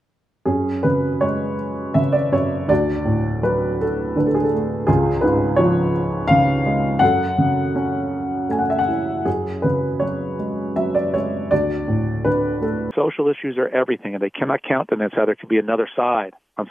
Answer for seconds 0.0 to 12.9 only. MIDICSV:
0, 0, Header, 1, 2, 480
1, 0, Start_track
1, 0, Key_signature, 3, "minor"
1, 0, Tempo, 741656
1, 304, Time_signature, 3, 2, 24, 8
1, 2697, Tempo, 715137
1, 5097, Tempo, 756620
1, 7017, Tempo, 734394
1, 8416, End_track
2, 0, Start_track
2, 0, Title_t, "Upright piano"
2, 0, Program_c, 0, 0
2, 294, Note_on_c, 0, 68, 58
2, 296, Note_on_c, 0, 42, 43
2, 308, Note_on_c, 0, 61, 46
2, 431, Control_c, 0, 64, 127
2, 537, Note_on_c, 0, 71, 63
2, 546, Note_on_c, 0, 49, 41
2, 551, Note_off_c, 0, 68, 0
2, 782, Note_on_c, 0, 73, 67
2, 785, Note_on_c, 0, 56, 44
2, 792, Note_off_c, 0, 71, 0
2, 1007, Note_off_c, 0, 61, 0
2, 1252, Note_off_c, 0, 49, 0
2, 1258, Note_on_c, 0, 76, 68
2, 1261, Note_on_c, 0, 49, 49
2, 1281, Note_off_c, 0, 73, 0
2, 1375, Note_on_c, 0, 74, 67
2, 1388, Note_off_c, 0, 76, 0
2, 1491, Note_off_c, 0, 42, 0
2, 1501, Note_on_c, 0, 42, 40
2, 1506, Note_off_c, 0, 74, 0
2, 1506, Note_on_c, 0, 73, 67
2, 1720, Note_off_c, 0, 56, 0
2, 1729, Note_off_c, 0, 49, 0
2, 1735, Note_on_c, 0, 38, 52
2, 1737, Note_off_c, 0, 42, 0
2, 1741, Note_on_c, 0, 74, 77
2, 1751, Note_on_c, 0, 66, 56
2, 1754, Note_off_c, 0, 73, 0
2, 1756, Control_c, 0, 64, 0
2, 1858, Control_c, 0, 64, 127
2, 1975, Note_on_c, 0, 45, 46
2, 2196, Note_off_c, 0, 74, 0
2, 2219, Note_on_c, 0, 54, 44
2, 2222, Note_on_c, 0, 71, 63
2, 2438, Note_off_c, 0, 66, 0
2, 2467, Note_on_c, 0, 69, 60
2, 2468, Note_off_c, 0, 71, 0
2, 2690, Note_off_c, 0, 69, 0
2, 2692, Note_on_c, 0, 50, 53
2, 2701, Note_on_c, 0, 71, 51
2, 2762, Note_off_c, 0, 71, 0
2, 2763, Note_on_c, 0, 69, 53
2, 2816, Note_on_c, 0, 68, 58
2, 2823, Note_off_c, 0, 69, 0
2, 2878, Note_off_c, 0, 68, 0
2, 2879, Note_on_c, 0, 69, 55
2, 2907, Note_off_c, 0, 45, 0
2, 2938, Note_off_c, 0, 69, 0
2, 2945, Note_on_c, 0, 57, 43
2, 3141, Note_off_c, 0, 38, 0
2, 3145, Note_off_c, 0, 54, 0
2, 3157, Note_off_c, 0, 50, 0
2, 3167, Note_on_c, 0, 68, 72
2, 3171, Note_off_c, 0, 57, 0
2, 3177, Note_on_c, 0, 37, 57
2, 3179, Note_on_c, 0, 65, 51
2, 3184, Control_c, 0, 64, 0
2, 3317, Control_c, 0, 64, 127
2, 3397, Note_on_c, 0, 71, 64
2, 3413, Note_off_c, 0, 68, 0
2, 3415, Note_on_c, 0, 44, 54
2, 3635, Note_on_c, 0, 73, 75
2, 3651, Note_off_c, 0, 71, 0
2, 3651, Note_on_c, 0, 53, 54
2, 3865, Note_off_c, 0, 65, 0
2, 4093, Note_off_c, 0, 73, 0
2, 4112, Note_on_c, 0, 77, 92
2, 4133, Note_on_c, 0, 49, 60
2, 4340, Note_off_c, 0, 44, 0
2, 4371, Note_on_c, 0, 56, 47
2, 4581, Note_off_c, 0, 53, 0
2, 4582, Note_off_c, 0, 37, 0
2, 4593, Note_on_c, 0, 78, 88
2, 4597, Note_off_c, 0, 49, 0
2, 4604, Note_off_c, 0, 56, 0
2, 4608, Note_on_c, 0, 42, 56
2, 4615, Note_off_c, 0, 77, 0
2, 4615, Control_c, 0, 64, 0
2, 4622, Note_on_c, 0, 69, 59
2, 4737, Control_c, 0, 64, 127
2, 4856, Note_on_c, 0, 49, 47
2, 5106, Note_on_c, 0, 61, 49
2, 5553, Note_off_c, 0, 78, 0
2, 5566, Note_off_c, 0, 69, 0
2, 5571, Note_on_c, 0, 57, 45
2, 5585, Note_on_c, 0, 80, 56
2, 5632, Note_on_c, 0, 78, 53
2, 5645, Note_off_c, 0, 80, 0
2, 5698, Note_off_c, 0, 78, 0
2, 5704, Note_on_c, 0, 76, 62
2, 5759, Note_on_c, 0, 78, 65
2, 5764, Note_off_c, 0, 76, 0
2, 5799, Note_off_c, 0, 49, 0
2, 5820, Note_on_c, 0, 64, 37
2, 5821, Note_off_c, 0, 78, 0
2, 6037, Note_off_c, 0, 42, 0
2, 6041, Note_off_c, 0, 61, 0
2, 6045, Note_off_c, 0, 57, 0
2, 6054, Note_off_c, 0, 64, 0
2, 6055, Note_on_c, 0, 68, 52
2, 6056, Note_on_c, 0, 42, 39
2, 6066, Note_on_c, 0, 61, 36
2, 6071, Control_c, 0, 64, 0
2, 6177, Control_c, 0, 64, 127
2, 6289, Note_on_c, 0, 71, 52
2, 6302, Note_on_c, 0, 49, 34
2, 6303, Note_off_c, 0, 68, 0
2, 6527, Note_on_c, 0, 73, 59
2, 6541, Note_off_c, 0, 71, 0
2, 6541, Note_on_c, 0, 54, 39
2, 6755, Note_off_c, 0, 61, 0
2, 6778, Note_on_c, 0, 56, 33
2, 6987, Note_off_c, 0, 73, 0
2, 7004, Note_off_c, 0, 54, 0
2, 7012, Note_on_c, 0, 76, 65
2, 7014, Note_on_c, 0, 54, 44
2, 7129, Note_off_c, 0, 76, 0
2, 7133, Note_on_c, 0, 74, 60
2, 7237, Note_off_c, 0, 49, 0
2, 7257, Note_on_c, 0, 73, 59
2, 7262, Note_off_c, 0, 74, 0
2, 7264, Note_off_c, 0, 56, 0
2, 7274, Note_on_c, 0, 56, 33
2, 7473, Note_off_c, 0, 42, 0
2, 7486, Note_off_c, 0, 54, 0
2, 7500, Note_on_c, 0, 74, 75
2, 7502, Note_off_c, 0, 56, 0
2, 7505, Note_on_c, 0, 38, 41
2, 7508, Note_off_c, 0, 73, 0
2, 7510, Note_on_c, 0, 66, 49
2, 7512, Control_c, 0, 64, 0
2, 7611, Control_c, 0, 64, 127
2, 7742, Note_on_c, 0, 45, 40
2, 7982, Note_on_c, 0, 71, 62
2, 7987, Note_on_c, 0, 50, 41
2, 7993, Note_off_c, 0, 74, 0
2, 8196, Note_off_c, 0, 66, 0
2, 8222, Note_on_c, 0, 57, 40
2, 8227, Note_off_c, 0, 71, 0
2, 8229, Note_on_c, 0, 69, 57
2, 8416, Note_off_c, 0, 38, 0
2, 8416, Note_off_c, 0, 45, 0
2, 8416, Note_off_c, 0, 50, 0
2, 8416, Note_off_c, 0, 57, 0
2, 8416, Note_off_c, 0, 69, 0
2, 8416, End_track
0, 0, End_of_file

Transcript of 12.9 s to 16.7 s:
social issues are everything, and they cannot countenance how there can be another side on